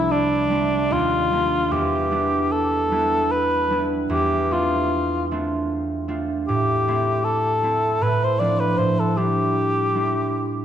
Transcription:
Already playing: C2 G3 A3 C4 D4 E4
0.11 D4
0.50 G3 A3 C4 D4
0.91 D#2 F4
1.32 G3 A#3 D4
1.72 E2 G4
2.11 G3 B3 D4 E4
2.52 A4
2.91 G3 B3 D4 E4
3.31 B4
3.70 G3 B3 D4 E4
4.10 E2 G4
4.51 A3 C4 D4 F4
5.31 A3 C4 D4 F4
6.08 A3 C4 D4 F4
6.48 A2 G4
6.88 A3 C4 E4
7.24 A4
7.63 A3 C4 E4
8.01 A2 B4
8.24 C5
8.39 F3 C4 D4 E4 D5
8.60 B4
8.78 A2 C5
9.00 A4
9.16 G3 C4 D4 E4 G4
9.94 G3 C4 D4 E4

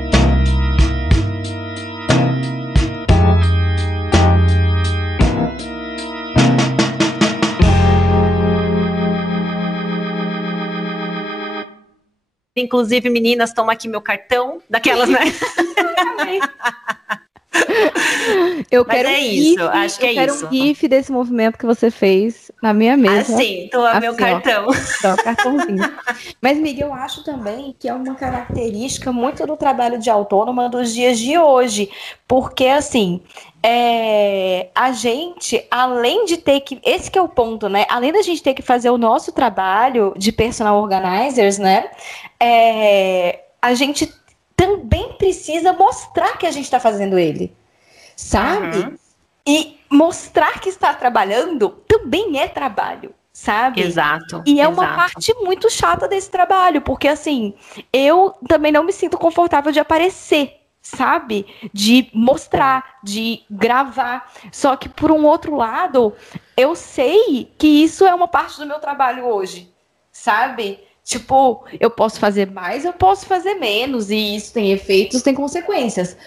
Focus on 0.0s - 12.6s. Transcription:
Already playing: A#3 D#4 E4
0.12 C2 C3 E3 A#3 D#4, snare, closed hi-hat
0.45 closed hi-hat
0.79 kick, closed hi-hat
1.11 G2, kick, closed hi-hat
1.44 closed hi-hat
1.76 closed hi-hat
2.09 C3 E3 A#3 D#4, snare, closed hi-hat
2.43 closed hi-hat
2.75 kick, closed hi-hat
3.09 F2 F3 G#3 A3 D#4 E4 G4 G#4, kick, closed hi-hat
3.41 G#3 D#4 G4, closed hi-hat
3.77 closed hi-hat
4.12 F2 F3 G#3 D#4 G4, snare, closed hi-hat
4.48 closed hi-hat
4.84 closed hi-hat
5.19 C2 C3 E3 A#3 B3 D#4 E4 F4, kick, closed hi-hat
5.59 A#3 D#4 E4, closed hi-hat
5.98 closed hi-hat
6.36 C3 E3 A#3 D#4, snare
6.58 snare
6.79 snare
7.00 snare
7.21 snare
7.42 snare
7.60 F1 F3 G#3 D#4 G4, kick, crash
7.65 D#4 G4
8.07 G#3 D#4 G4

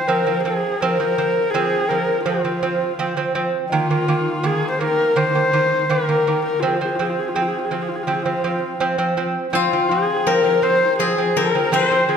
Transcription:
0.08 F3 C4 A#4
0.26 F3 C4
0.44 F3 C4 G#4
0.81 F3 C4 A#4
1.00 F3 C4
1.18 F3 C4
1.50 G#4
1.54 F3 C4
1.89 F3 C4 A#4
2.25 F3 C4 F4
2.45 F3 C4
2.63 F3 C4
2.99 F3 C4
3.17 F3 C4
3.35 F3 C4
3.71 D#3 A#3 F4
3.90 D#3 A#3
4.08 D#3 A#3
4.43 D#3 A#3 G#4
4.70 C5
4.79 D#3 A#3 A#4
5.16 D#3 A#3 C5
5.35 D#3 A#3
5.53 D#3 A#3
5.90 D#3 A#3 A#4
6.09 D#3 A#3
6.27 D#3 A#3
6.45 A#4
6.60 F3 C4 F4
6.67 G#4
6.76 F4
6.81 F3 C4
6.85 G#4
6.96 C4 F4
7.00 F3 G#4
7.10 F4
7.19 G#4
7.29 F4
7.34 F3 C4 G#4
7.42 F4
7.48 G#4
7.58 F4
7.65 G#4
7.71 F3 C4 F4
7.82 G#4
7.89 F4
7.95 G#4
8.03 F3 F4
8.08 C4
8.12 G#4
8.23 F3 C4 F4
8.44 F3 C4
8.80 F3 C4
8.98 F3 C4
9.17 F3 C4
9.53 F3 C4 F4
9.73 F3 C4
9.89 F3 C4 G#4
10.27 F3 C4 A#4
10.43 F3 C4
10.62 F3 C4 C5
10.99 F3 C4 G#4
11.18 F3 C4
11.37 F3 C4 A#4
11.55 F3 C4
11.72 F3 C4 C5
11.91 F3 C4
12.08 F3 C4 G#4

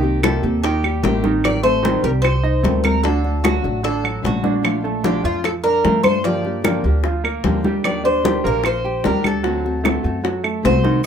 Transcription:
Already playing: C2 D#3 D#4 G4
0.03 A#3 C4 G4, high conga
0.23 C3 D#3 G3 A#3 C4 G4 A4, high bongo, high conga, claves
0.43 D#2 A#3 C4 G4, high bongo, high conga
0.63 D#3 D#4 G4, muted nylon-string guitar stroke, high bongo, high conga
0.84 G3 G4, high bongo, high conga, claves
1.02 A1 C3 D#3 A#3 C4 G4, high bongo, low bongo, high conga
1.22 D#3 A#3 C4 D#4 G4, high bongo, high conga
1.44 D#3 G3 C4 D5, high bongo, high conga, claves
1.63 G3 A3 C4 A4 C5, high conga
1.83 D#3 G3 C4 D#4, high bongo, high conga
2.03 C2 G3 C4 G4 A#4, high conga
2.22 C5, muted nylon-string guitar stroke, high bongo, high conga, claves
2.44 D#4 D#5, high conga
2.63 D2 D#3 G3 A3 C4 A4, high bongo, low bongo, high conga
2.84 G3 C4 A#4, high conga, claves
3.03 D3 A3 D4 F#4 A4, high bongo, high conga
3.23 A3 D4 F#4, high conga
3.43 D3 F#3 A3 D4 F#4, high bongo, high conga, claves
3.62 A1 A3 D4 F#4, high bongo, high conga
3.83 D3 D4 A4, muted nylon-string guitar stroke, high bongo, high conga
4.04 F#3 F#4, high bongo, high conga, claves
4.22 A#1 D3 A3 D4 F#4, high bongo, low bongo, high conga
4.26 F#4
4.43 D3 A3 D4 F#4, high bongo, high conga
4.62 F3 A3 D4 F4, high bongo, high conga, claves
4.82 A3 D4 F4 A4, high conga
5.03 D3 F3 A3 D4 F4 G4, high bongo, high conga
5.23 F2 F3 A3 D4 F4, high conga
5.44 A4, muted nylon-string guitar stroke, high bongo, high conga, claves
5.64 D4 A#4 D5, high conga
5.84 G2 F3 A3 D4 F4 A4, high bongo, low bongo, high conga
6.03 A3 D4 F4 C5, high conga, claves
6.24 D3 F3 A#3 D4 F4 G4 D5, high bongo, high conga
6.45 A#3 D4 G4, high conga
6.64 D3 F3 A#3 D4 G4 A#4, high bongo, high conga, claves
6.84 D2 A#3 D4 G4, high bongo, high conga
7.04 F3 F4, muted nylon-string guitar stroke, high bongo, high conga
7.24 A#3 A#4, high bongo, high conga, claves
7.44 D#2 D3 F3 A#3 D4 G4, high bongo, low bongo, high conga
7.64 G3 A#3 D4 G4, high bongo, high conga
7.84 D#3 G3 D4 G4 D5, high bongo, high conga, claves
8.04 G3 D4 G4 C5 D5, high conga
8.24 D#3 G3 D4 G4, high bongo, high conga
8.44 A#1 G3 A#3 D4 G4 A#4, high conga
8.64 C5, muted nylon-string guitar stroke, high bongo, high conga, claves
8.84 G4 G5, high conga
9.04 D2 D#3 G3 D4 G4 A#4 D5, high bongo, low bongo, high conga
9.24 G3 D4 G4 A4, high conga, claves
9.43 D3 F#3 A3 C4 F#4, high bongo, high conga
9.47 F#4
9.65 A3 C4 F#4, high conga
9.83 D3 A3 C4 F#4 A4, high bongo, high conga, claves
10.03 F#2 A3 C4 F#4, high bongo, high conga
10.24 F#3 F#4, muted nylon-string guitar stroke, high bongo, high conga
10.44 A3 A4, high bongo, high conga, claves
10.63 C2 D3 A3 C4 F#4 C5, high bongo, low bongo, high conga
10.84 D#3 A3 C4 D#4 F#4, high bongo, high conga

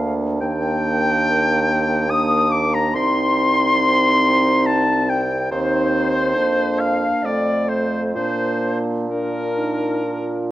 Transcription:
Already playing: D2 A#3 D4 F5
0.40 D#2 A#3 D4 G5
2.10 A#3 D4 D#6
2.50 D6
2.71 A#5
2.94 C2 C4 D#4 C6
4.65 A5
5.09 G5
5.51 D#2 C4 D#4 C5
6.36 F2 A#3 D4
6.79 F5
7.23 F2 A3 C4 D5
7.69 C5
8.15 A#2 A#3 D4 C5
9.10 D4 A#4
9.57 D#4
10.04 F4

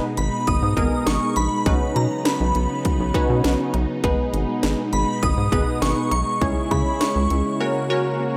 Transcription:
Already playing: B2 G#3 D#4
0.03 D#4
0.17 G#1 G#3 B5, closed hi-hat
0.33 B3
0.47 G#1 D#4 D#6, kick, closed hi-hat
0.62 G#2 G#3
0.77 G#1 B3 D#4 G#4 A#4 D#6, kick, closed hi-hat
0.92 D#4
1.07 G#1 G#3 C#6, snare, closed hi-hat
1.22 B3
1.36 A#1 D#4 B5, closed hi-hat
1.51 G#3
1.66 B1 C#3 B3 C#4 D#4 F#4 B4, kick, closed hi-hat
1.81 C#4
1.96 B2 F#3 A#5, closed hi-hat
2.11 B3
2.25 C#4 B5, snare, closed hi-hat
2.40 B1 F#3
2.55 B1 B3, closed hi-hat
2.70 C#4
2.85 F#3, kick, closed hi-hat
3.00 B1 B3
3.14 C#4 D#4 F#4 B4, kick, closed hi-hat
3.30 B2 F#3
3.44 B1 B3, snare, closed hi-hat
3.59 C#4
3.74 B1 F#3, closed hi-hat, cowbell
3.89 B3
4.04 G#1 B2 G#3 B3 D#4 G#4 B4, kick, closed hi-hat
4.19 B3
4.33 G#1 D#4, closed hi-hat
4.48 G#3
4.63 G#1 B3, snare, closed hi-hat
4.78 D#4
4.93 G#1 G#3 B5, closed hi-hat
5.08 B3
5.23 G#1 D#4 D#6, kick, closed hi-hat
5.38 G#2 G#3
5.52 G#1 B3 D#4 G#4 B4 D#6, kick, closed hi-hat
5.67 D#4
5.82 G#1 G#3 C#6, snare, closed hi-hat
5.97 B3
6.11 B1 D#4 C#6, closed hi-hat, cowbell
6.27 G#3
6.41 C#2 C#3 C#4 E4 G#4 C#5, kick, closed hi-hat
6.56 E4
6.71 C#3 G#3 B5, kick, closed hi-hat, cowbell
6.86 C#4
7.01 E4 C#6, snare, closed hi-hat
7.16 C#2 G#3
7.30 C#2 C#4, closed hi-hat
7.46 E4
7.60 A#3 C#4 F#4 A#4 C#5
7.75 C#4
7.90 C#4 F#4 A#4 C#5
8.05 A#3
8.20 C#4

